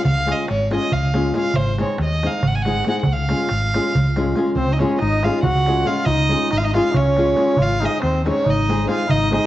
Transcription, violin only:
0.06 F5
0.32 D#5
0.51 C#5
0.75 D#5
0.93 F5
1.39 F5
1.56 C5
1.82 C#5
2.05 D#5
2.27 F5
2.47 F#5
2.55 G#5
2.62 F#5
2.90 F#5
3.02 F#5
3.12 F5
4.56 C5
4.73 D#5
4.80 C#5
5.00 D#5
5.24 F5
5.44 F#5
5.87 F5
6.05 D#5
6.53 D#5
6.57 F5
6.65 D#5
6.77 F5
6.97 C#5
7.62 F5
7.85 D#5
8.03 C5
8.28 C#5
8.50 D#5
8.91 F5
9.10 D#5
9.35 D#5

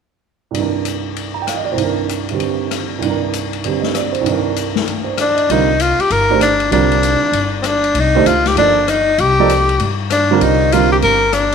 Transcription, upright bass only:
5.49 C2
5.99 muted upright bass stroke
6.10 G1
6.71 C2
7.21 muted upright bass stroke
7.32 G1
7.94 C2
8.25 C#2
8.56 G1
9.18 C2
9.80 G2
10.40 C2
11.02 G1

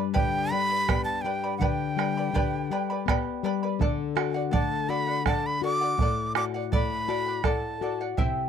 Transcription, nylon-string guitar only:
Already playing: G2 G3
0.15 D3
0.52 G3
0.89 B3
1.25 G3
1.59 D3
1.96 G3
2.33 D3
2.70 G3
3.06 B3
3.43 G3
3.79 D3
4.16 F#4
4.52 A3
4.89 F#4
5.26 A4
5.62 F#4
5.98 A2
6.36 F#4
6.72 A3
7.09 F#4
7.44 A4
7.81 F#4
8.18 C3

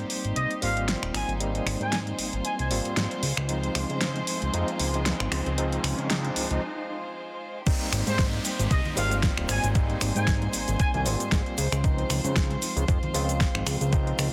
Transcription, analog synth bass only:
0.24 G#1
0.36 C2
0.62 G#1
1.03 D#1
1.14 G#1
1.28 G#1
1.66 G#1
1.80 G#2
2.18 G#1
2.33 G#1
2.59 C2
2.70 G#1
2.85 G#2
2.97 G#2
3.23 C#2
3.37 C#2
3.75 C#2
3.90 C#3
4.42 C#2
4.54 F2
4.79 C#2
5.20 G#1
5.32 C#2
5.46 C#2
5.83 C#2
5.98 C#3
6.36 C#2
6.51 C#2
7.93 G#1
8.07 G#2
8.59 G#1
8.71 C2
8.97 G#1
9.38 D#1
9.49 G#1
9.64 G#1
10.02 G#1
10.16 G#2
10.54 G#1
10.68 G#1
10.94 C2
11.06 G#1
11.20 G#2
11.32 G#2
11.58 C#2
11.72 C#2
12.10 C#2
12.24 C#3
12.76 C#2
12.88 F2
13.14 C#2
13.55 G#1
13.66 C#2
13.81 C#2
14.19 C#2

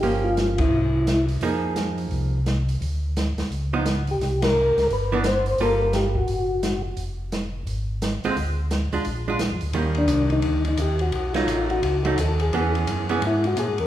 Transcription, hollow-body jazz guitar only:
0.03 F3 A#3 C#4
1.43 F3 A#3 D#4 G#4
3.73 F3 B3 D#4
5.12 E3 B3 D4
5.61 G3 A#3 F4 A4
8.25 D3 G#3 C4 F4
8.93 G#3 D4 F4
9.28 G#3 D4 F4
9.74 D#3 G3 A#3
11.35 F#3 A3 D#4
12.05 F#3 A3 D#4
12.54 E3 B3 C#4 G#4
13.10 E3 B3 C#4 G#4

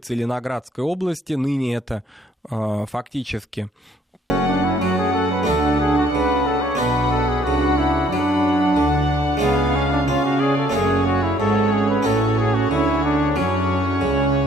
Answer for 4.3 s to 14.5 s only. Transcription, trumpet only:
Already playing: C#4
4.47 D4
4.64 E4
4.80 F#4
4.98 G#4
5.13 A4
5.32 B4
5.48 A4
5.80 G#4
5.97 F#4
6.13 B4
6.47 A4
6.62 C#5
6.78 B4
7.11 A4
7.28 G#4
7.44 F#4
7.78 E4
8.10 D4
9.43 B3
9.76 C#4
9.92 D4
10.08 F4
10.25 F#4
10.40 G#4
10.57 A4
10.74 G#4
11.07 F#4
11.23 E4
11.39 A4
11.72 G#4
11.90 B4
12.06 A4
12.39 G#4
12.54 F#4
12.71 E4
13.04 D4
13.37 C#4

